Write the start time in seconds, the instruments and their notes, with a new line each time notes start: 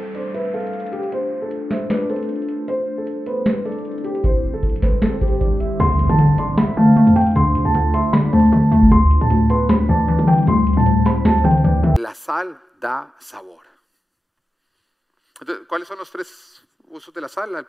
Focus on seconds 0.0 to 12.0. Already playing: ambient pad A3 D4 F4 C5, felt piano A4, downlifter
0.15 felt piano C5, soft synth lead D5, closed hi-hat
0.34 felt piano B4, soft synth lead E5, closed hi-hat
0.54 felt piano A4, soft synth lead F5, closed hi-hat
0.60 closed hi-hat
0.67 closed hi-hat
0.73 closed hi-hat
0.80 closed hi-hat
0.86 closed hi-hat
0.92 felt piano G4, closed hi-hat
1.03 closed hi-hat
1.12 felt piano C5, closed hi-hat
1.42 felt piano A4
1.51 closed hi-hat
1.70 felt piano C5, soft synth lead E5, snare, closed hi-hat
1.90 felt piano B4, soft synth lead D5, snare, closed hi-hat
2.10 felt piano A4, soft synth lead C5, closed hi-hat
2.16 closed hi-hat
2.23 closed hi-hat
2.29 closed hi-hat
2.36 closed hi-hat
2.42 closed hi-hat
2.49 closed hi-hat
2.68 ambient pad D3 G3 C4 E4, felt piano C5, closed hi-hat
2.98 felt piano A4
3.07 closed hi-hat
3.26 soft synth lead B4, felt piano C5, closed hi-hat
3.46 felt piano B4, soft synth lead C5, snare, closed hi-hat
3.65 felt piano A4, soft synth lead D5, closed hi-hat
3.72 closed hi-hat
3.79 closed hi-hat
3.85 closed hi-hat
3.91 closed hi-hat
3.98 closed hi-hat
4.04 felt piano G4, closed hi-hat
4.15 closed hi-hat
4.24 felt piano C5, kick, closed hi-hat
4.54 felt piano A4
4.63 kick, closed hi-hat
4.69 closed hi-hat
4.76 closed hi-hat
4.82 felt piano B4, soft synth lead C5, kick, snare, closed hi-hat
5.02 felt piano A4, snare, closed hi-hat
5.21 felt piano G4, kick, closed hi-hat
5.28 closed hi-hat
5.34 closed hi-hat
5.41 soft synth lead D5, kick, closed hi-hat
5.60 soft synth lead E5, closed hi-hat
5.80 808-style bass D2, synth pluck D3, ambient pad A3 D4 F4 C5, felt piano C6, closed hi-hat, crash, impact
5.99 closed hi-hat
6.09 808-style bass D3, felt piano A5, closed hi-hat
6.19 synth pluck D3, closed hi-hat
6.38 soft synth lead D5, felt piano C6, closed hi-hat
6.58 synth pluck D3, soft synth lead E5, felt piano B5, snare, closed hi-hat
6.77 808-style bass D3, synth pluck A3, soft synth lead F5, felt piano A5
6.96 synth pluck A3, closed hi-hat
7.07 808-style bass F2, closed hi-hat
7.16 synth pluck A3, felt piano G5, closed hi-hat
7.21 closed hi-hat
7.27 closed hi-hat
7.31 closed hi-hat
7.36 808-style bass D2, synth pluck D3, felt piano C6, closed hi-hat
7.55 808-style bass D3, closed hi-hat
7.65 808-style bass D2, felt piano A5
7.74 synth pluck D3, closed hi-hat
7.94 soft synth lead E5, felt piano C6, closed hi-hat
8.13 synth pluck D3, soft synth lead D5, felt piano B5, snare, closed hi-hat
8.33 808-style bass D2, synth pluck A3, soft synth lead C5, felt piano A5, closed hi-hat
8.40 closed hi-hat
8.46 closed hi-hat
8.52 808-style bass D3, synth pluck A3, closed hi-hat
8.72 808-style bass D2, synth pluck A3, closed hi-hat
8.82 kick
8.91 synth pluck D2, 808-style bass D2, ambient pad G3 C4 E4 C5, felt piano C6, closed hi-hat
9.11 closed hi-hat
9.21 808-style bass A2, felt piano A5, closed hi-hat
9.30 synth pluck D2, closed hi-hat
9.50 soft synth lead B4, felt piano C6, closed hi-hat
9.69 synth pluck D2, soft synth lead C5, felt piano B5, snare, closed hi-hat
9.89 808-style bass D2, synth pluck E3, soft synth lead D5, felt piano A5
10.08 synth pluck E3, closed hi-hat
10.19 808-style bass D3, closed hi-hat
10.27 synth pluck E3, felt piano G5, closed hi-hat
10.33 closed hi-hat
10.38 closed hi-hat
10.43 closed hi-hat
10.47 808-style bass D2, synth pluck D2, felt piano C6, closed hi-hat
10.67 closed hi-hat
10.73 808-style bass A2, felt piano A5, closed hi-hat
10.80 closed hi-hat
10.86 synth pluck D2, closed hi-hat
11.06 soft synth lead C5, felt piano B5, snare, closed hi-hat
11.25 synth pluck D2, felt piano A5, snare, closed hi-hat
11.32 closed hi-hat
11.38 closed hi-hat
11.44 808-style bass D3, synth pluck E3, felt piano G5, closed hi-hat
11.51 closed hi-hat
11.58 closed hi-hat
11.64 808-style bass D2, synth pluck E3, soft synth lead D5, closed hi-hat
11.83 808-style bass D3, synth pluck E3, soft synth lead E5, closed hi-hat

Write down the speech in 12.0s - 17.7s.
La sal da sabor. Entonces, ¿cuáles son los tres usos de la sal?